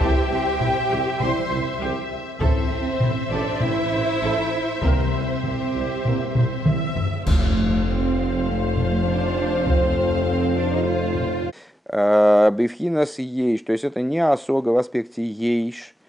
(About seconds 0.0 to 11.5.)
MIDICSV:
0, 0, Header, 1, 13, 480
1, 0, Start_track
1, 0, Tempo, 600000
1, 9, Time_signature, 4, 2, 24, 8
1, 2889, Tempo, 609756
1, 5769, Tempo, 598205
1, 9183, End_track
2, 0, Start_track
2, 0, Title_t, "Violin section"
2, 0, Program_c, 0, 48
2, 0, Note_on_c, 0, 76, 62
2, 1889, Note_off_c, 0, 76, 0
2, 1919, Note_on_c, 0, 76, 69
2, 5573, Note_off_c, 0, 76, 0
2, 5765, Note_on_c, 0, 77, 67
2, 9183, Note_off_c, 0, 77, 0
2, 9183, End_track
3, 0, Start_track
3, 0, Title_t, "Violin section"
3, 0, Program_c, 1, 48
3, 18, Note_on_c, 1, 79, 99
3, 963, Note_on_c, 1, 84, 82
3, 972, Note_off_c, 1, 79, 0
3, 1445, Note_off_c, 1, 84, 0
3, 1927, Note_on_c, 1, 72, 82
3, 2616, Note_off_c, 1, 72, 0
3, 2646, Note_on_c, 1, 74, 70
3, 2888, Note_off_c, 1, 74, 0
3, 2890, Note_on_c, 1, 76, 82
3, 3846, Note_off_c, 1, 76, 0
3, 3848, Note_on_c, 1, 72, 70
3, 5530, Note_off_c, 1, 72, 0
3, 5764, Note_on_c, 1, 72, 67
3, 9183, Note_off_c, 1, 72, 0
3, 9183, End_track
4, 0, Start_track
4, 0, Title_t, "String section"
4, 0, Program_c, 2, 48
4, 5763, Note_on_c, 2, 65, 74
4, 5768, Note_on_c, 2, 57, 72
4, 5768, Note_on_c, 2, 72, 76
4, 5769, Note_on_c, 2, 77, 71
4, 9183, Note_off_c, 2, 57, 0
4, 9183, Note_off_c, 2, 65, 0
4, 9183, Note_off_c, 2, 72, 0
4, 9183, Note_off_c, 2, 77, 0
4, 9183, End_track
5, 0, Start_track
5, 0, Title_t, "Viola section"
5, 0, Program_c, 3, 48
5, 0, Note_on_c, 3, 72, 75
5, 13, Note_on_c, 3, 67, 78
5, 234, Note_off_c, 3, 67, 0
5, 247, Note_on_c, 3, 60, 66
5, 311, Note_off_c, 3, 60, 0
5, 484, Note_on_c, 3, 64, 59
5, 548, Note_off_c, 3, 64, 0
5, 725, Note_on_c, 3, 67, 75
5, 949, Note_off_c, 3, 67, 0
5, 960, Note_on_c, 3, 60, 60
5, 1024, Note_off_c, 3, 60, 0
5, 1206, Note_on_c, 3, 64, 54
5, 1270, Note_off_c, 3, 64, 0
5, 1443, Note_on_c, 3, 67, 76
5, 1667, Note_off_c, 3, 67, 0
5, 1896, Note_off_c, 3, 72, 0
5, 1921, Note_on_c, 3, 69, 82
5, 1923, Note_on_c, 3, 72, 76
5, 2146, Note_off_c, 3, 69, 0
5, 2164, Note_on_c, 3, 60, 57
5, 2228, Note_off_c, 3, 60, 0
5, 2403, Note_on_c, 3, 64, 55
5, 2467, Note_off_c, 3, 64, 0
5, 2649, Note_on_c, 3, 69, 67
5, 2872, Note_off_c, 3, 69, 0
5, 2884, Note_on_c, 3, 60, 59
5, 2947, Note_off_c, 3, 60, 0
5, 3131, Note_on_c, 3, 64, 54
5, 3194, Note_off_c, 3, 64, 0
5, 3369, Note_on_c, 3, 69, 71
5, 3590, Note_off_c, 3, 69, 0
5, 3847, Note_on_c, 3, 70, 66
5, 4070, Note_off_c, 3, 70, 0
5, 4085, Note_on_c, 3, 64, 50
5, 4148, Note_off_c, 3, 64, 0
5, 4246, Note_off_c, 3, 72, 0
5, 4321, Note_on_c, 3, 67, 78
5, 5015, Note_off_c, 3, 67, 0
5, 5047, Note_on_c, 3, 72, 57
5, 5283, Note_off_c, 3, 72, 0
5, 5293, Note_on_c, 3, 76, 68
5, 5768, Note_off_c, 3, 76, 0
5, 5773, Note_on_c, 3, 72, 66
5, 9183, Note_off_c, 3, 72, 0
5, 9183, End_track
6, 0, Start_track
6, 0, Title_t, "French horn section"
6, 0, Program_c, 4, 60
6, 16, Note_on_c, 4, 60, 76
6, 18, Note_on_c, 4, 64, 76
6, 180, Note_off_c, 4, 60, 0
6, 182, Note_off_c, 4, 64, 0
6, 973, Note_on_c, 4, 60, 72
6, 973, Note_on_c, 4, 64, 78
6, 1138, Note_off_c, 4, 64, 0
6, 1139, Note_off_c, 4, 60, 0
6, 1931, Note_on_c, 4, 60, 73
6, 1935, Note_on_c, 4, 64, 73
6, 2096, Note_off_c, 4, 60, 0
6, 2099, Note_off_c, 4, 64, 0
6, 2883, Note_on_c, 4, 60, 69
6, 2888, Note_on_c, 4, 64, 65
6, 3051, Note_off_c, 4, 60, 0
6, 3054, Note_off_c, 4, 64, 0
6, 3837, Note_on_c, 4, 67, 60
6, 3839, Note_on_c, 4, 60, 56
6, 4008, Note_off_c, 4, 67, 0
6, 4009, Note_off_c, 4, 60, 0
6, 4796, Note_on_c, 4, 60, 60
6, 4798, Note_on_c, 4, 67, 63
6, 4968, Note_off_c, 4, 60, 0
6, 4970, Note_off_c, 4, 67, 0
6, 5746, Note_on_c, 4, 72, 77
6, 5750, Note_on_c, 4, 69, 82
6, 9183, Note_off_c, 4, 69, 0
6, 9183, Note_off_c, 4, 72, 0
6, 9183, End_track
7, 0, Start_track
7, 0, Title_t, "Cello section"
7, 0, Program_c, 5, 48
7, 4, Note_on_c, 5, 67, 99
7, 945, Note_off_c, 5, 67, 0
7, 968, Note_on_c, 5, 72, 87
7, 1447, Note_off_c, 5, 72, 0
7, 1924, Note_on_c, 5, 60, 83
7, 2614, Note_off_c, 5, 60, 0
7, 2653, Note_on_c, 5, 62, 78
7, 2891, Note_off_c, 5, 62, 0
7, 2891, Note_on_c, 5, 64, 93
7, 3846, Note_off_c, 5, 64, 0
7, 3847, Note_on_c, 5, 60, 72
7, 5498, Note_off_c, 5, 60, 0
7, 5770, Note_on_c, 5, 57, 83
7, 6220, Note_off_c, 5, 57, 0
7, 6249, Note_on_c, 5, 60, 88
7, 6729, Note_off_c, 5, 60, 0
7, 6730, Note_on_c, 5, 57, 74
7, 7210, Note_on_c, 5, 62, 81
7, 7211, Note_off_c, 5, 57, 0
7, 7680, Note_off_c, 5, 62, 0
7, 7688, Note_on_c, 5, 60, 72
7, 8160, Note_off_c, 5, 60, 0
7, 8169, Note_on_c, 5, 60, 85
7, 8403, Note_off_c, 5, 60, 0
7, 8410, Note_on_c, 5, 62, 80
7, 8529, Note_off_c, 5, 62, 0
7, 8539, Note_on_c, 5, 63, 88
7, 8651, Note_on_c, 5, 65, 80
7, 8653, Note_off_c, 5, 63, 0
7, 9183, Note_off_c, 5, 65, 0
7, 9183, End_track
8, 0, Start_track
8, 0, Title_t, "Trombone section"
8, 0, Program_c, 6, 61
8, 0, Note_on_c, 6, 52, 74
8, 0, Note_on_c, 6, 55, 66
8, 167, Note_off_c, 6, 55, 0
8, 169, Note_off_c, 6, 52, 0
8, 955, Note_on_c, 6, 55, 66
8, 956, Note_on_c, 6, 52, 67
8, 1126, Note_off_c, 6, 55, 0
8, 1127, Note_off_c, 6, 52, 0
8, 1925, Note_on_c, 6, 52, 70
8, 1926, Note_on_c, 6, 57, 71
8, 2092, Note_off_c, 6, 52, 0
8, 2093, Note_off_c, 6, 57, 0
8, 2874, Note_on_c, 6, 57, 62
8, 2878, Note_on_c, 6, 52, 57
8, 3045, Note_off_c, 6, 57, 0
8, 3047, Note_off_c, 6, 52, 0
8, 3834, Note_on_c, 6, 52, 60
8, 3838, Note_on_c, 6, 58, 63
8, 4006, Note_off_c, 6, 52, 0
8, 4009, Note_off_c, 6, 58, 0
8, 4795, Note_on_c, 6, 58, 56
8, 4801, Note_on_c, 6, 52, 55
8, 4967, Note_off_c, 6, 58, 0
8, 4971, Note_off_c, 6, 52, 0
8, 5765, Note_on_c, 6, 60, 76
8, 5769, Note_on_c, 6, 53, 77
8, 9183, Note_off_c, 6, 53, 0
8, 9183, Note_off_c, 6, 60, 0
8, 9183, End_track
9, 0, Start_track
9, 0, Title_t, "Timpani"
9, 0, Program_c, 7, 47
9, 3844, Note_on_c, 7, 48, 72
9, 4536, Note_off_c, 7, 48, 0
9, 9183, End_track
10, 0, Start_track
10, 0, Title_t, "Double bass section"
10, 0, Program_c, 8, 48
10, 9, Note_on_c, 8, 36, 81
10, 73, Note_off_c, 8, 36, 0
10, 244, Note_on_c, 8, 36, 59
10, 308, Note_off_c, 8, 36, 0
10, 487, Note_on_c, 8, 36, 58
10, 551, Note_off_c, 8, 36, 0
10, 728, Note_on_c, 8, 36, 82
10, 792, Note_off_c, 8, 36, 0
10, 968, Note_on_c, 8, 36, 58
10, 1032, Note_off_c, 8, 36, 0
10, 1214, Note_on_c, 8, 36, 66
10, 1278, Note_off_c, 8, 36, 0
10, 1447, Note_on_c, 8, 36, 72
10, 1511, Note_off_c, 8, 36, 0
10, 1927, Note_on_c, 8, 33, 84
10, 1991, Note_off_c, 8, 33, 0
10, 2169, Note_on_c, 8, 33, 51
10, 2233, Note_off_c, 8, 33, 0
10, 2411, Note_on_c, 8, 33, 50
10, 2475, Note_off_c, 8, 33, 0
10, 2646, Note_on_c, 8, 33, 80
10, 2710, Note_off_c, 8, 33, 0
10, 2891, Note_on_c, 8, 33, 55
10, 2954, Note_off_c, 8, 33, 0
10, 3129, Note_on_c, 8, 33, 55
10, 3192, Note_off_c, 8, 33, 0
10, 3370, Note_on_c, 8, 33, 66
10, 3433, Note_off_c, 8, 33, 0
10, 3844, Note_on_c, 8, 36, 69
10, 3907, Note_off_c, 8, 36, 0
10, 4085, Note_on_c, 8, 36, 41
10, 4148, Note_off_c, 8, 36, 0
10, 4327, Note_on_c, 8, 36, 47
10, 4390, Note_off_c, 8, 36, 0
10, 4569, Note_on_c, 8, 36, 69
10, 4632, Note_off_c, 8, 36, 0
10, 4809, Note_on_c, 8, 36, 47
10, 4872, Note_off_c, 8, 36, 0
10, 5048, Note_on_c, 8, 36, 45
10, 5111, Note_off_c, 8, 36, 0
10, 5284, Note_on_c, 8, 36, 64
10, 5347, Note_off_c, 8, 36, 0
10, 5765, Note_on_c, 8, 41, 66
10, 9183, Note_off_c, 8, 41, 0
10, 9183, End_track
11, 0, Start_track
11, 0, Title_t, "Tuba"
11, 0, Program_c, 10, 58
11, 9, Note_on_c, 10, 36, 79
11, 105, Note_off_c, 10, 36, 0
11, 244, Note_on_c, 10, 36, 53
11, 341, Note_off_c, 10, 36, 0
11, 489, Note_on_c, 10, 36, 54
11, 584, Note_off_c, 10, 36, 0
11, 730, Note_on_c, 10, 36, 69
11, 825, Note_off_c, 10, 36, 0
11, 970, Note_on_c, 10, 36, 53
11, 1065, Note_off_c, 10, 36, 0
11, 1204, Note_on_c, 10, 36, 56
11, 1301, Note_off_c, 10, 36, 0
11, 1443, Note_on_c, 10, 36, 78
11, 1539, Note_off_c, 10, 36, 0
11, 1928, Note_on_c, 10, 33, 77
11, 2023, Note_off_c, 10, 33, 0
11, 2162, Note_on_c, 10, 33, 47
11, 2259, Note_off_c, 10, 33, 0
11, 2406, Note_on_c, 10, 33, 53
11, 2502, Note_off_c, 10, 33, 0
11, 2648, Note_on_c, 10, 33, 75
11, 2745, Note_off_c, 10, 33, 0
11, 2890, Note_on_c, 10, 33, 49
11, 2985, Note_off_c, 10, 33, 0
11, 3130, Note_on_c, 10, 33, 52
11, 3224, Note_off_c, 10, 33, 0
11, 3361, Note_on_c, 10, 33, 64
11, 3457, Note_off_c, 10, 33, 0
11, 3847, Note_on_c, 10, 36, 69
11, 3943, Note_off_c, 10, 36, 0
11, 4093, Note_on_c, 10, 36, 47
11, 4188, Note_off_c, 10, 36, 0
11, 4333, Note_on_c, 10, 36, 49
11, 4428, Note_off_c, 10, 36, 0
11, 4572, Note_on_c, 10, 36, 64
11, 4667, Note_off_c, 10, 36, 0
11, 4812, Note_on_c, 10, 36, 44
11, 4907, Note_off_c, 10, 36, 0
11, 5054, Note_on_c, 10, 36, 45
11, 5149, Note_off_c, 10, 36, 0
11, 5298, Note_on_c, 10, 36, 54
11, 5392, Note_off_c, 10, 36, 0
11, 5772, Note_on_c, 10, 29, 68
11, 9183, Note_off_c, 10, 29, 0
11, 9183, End_track
12, 0, Start_track
12, 0, Title_t, "Taiko and cinematic ensemble drums"
12, 7, Note_on_c, 9, 41, 84
12, 87, Note_off_c, 9, 41, 0
12, 484, Note_on_c, 9, 45, 60
12, 564, Note_off_c, 9, 45, 0
12, 965, Note_on_c, 9, 45, 50
12, 1045, Note_off_c, 9, 45, 0
12, 1925, Note_on_c, 9, 41, 86
12, 2005, Note_off_c, 9, 41, 0
12, 2401, Note_on_c, 9, 45, 60
12, 2481, Note_off_c, 9, 45, 0
12, 2883, Note_on_c, 9, 45, 51
12, 2962, Note_off_c, 9, 45, 0
12, 3839, Note_on_c, 9, 41, 84
12, 3918, Note_off_c, 9, 41, 0
12, 4326, Note_on_c, 9, 45, 54
12, 4404, Note_off_c, 9, 45, 0
12, 4808, Note_on_c, 9, 45, 52
12, 4887, Note_off_c, 9, 45, 0
12, 5045, Note_on_c, 9, 45, 76
12, 5124, Note_off_c, 9, 45, 0
12, 5286, Note_on_c, 9, 47, 79
12, 5365, Note_off_c, 9, 47, 0
12, 5525, Note_on_c, 9, 43, 84
12, 5604, Note_off_c, 9, 43, 0
12, 5770, Note_on_c, 9, 41, 88
12, 5851, Note_off_c, 9, 41, 0
12, 6972, Note_on_c, 9, 45, 45
12, 7052, Note_off_c, 9, 45, 0
12, 7690, Note_on_c, 9, 41, 76
12, 7770, Note_off_c, 9, 41, 0
12, 8883, Note_on_c, 9, 45, 44
12, 8963, Note_off_c, 9, 45, 0
12, 9183, End_track
13, 0, Start_track
13, 0, Title_t, "Drums"
13, 5767, Note_on_c, 9, 35, 76
13, 5767, Note_on_c, 9, 49, 71
13, 5847, Note_off_c, 9, 35, 0
13, 5847, Note_off_c, 9, 49, 0
13, 9183, End_track
0, 0, End_of_file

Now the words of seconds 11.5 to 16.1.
А, Бифхинас ейш, то есть это не осога в аспекте ейш,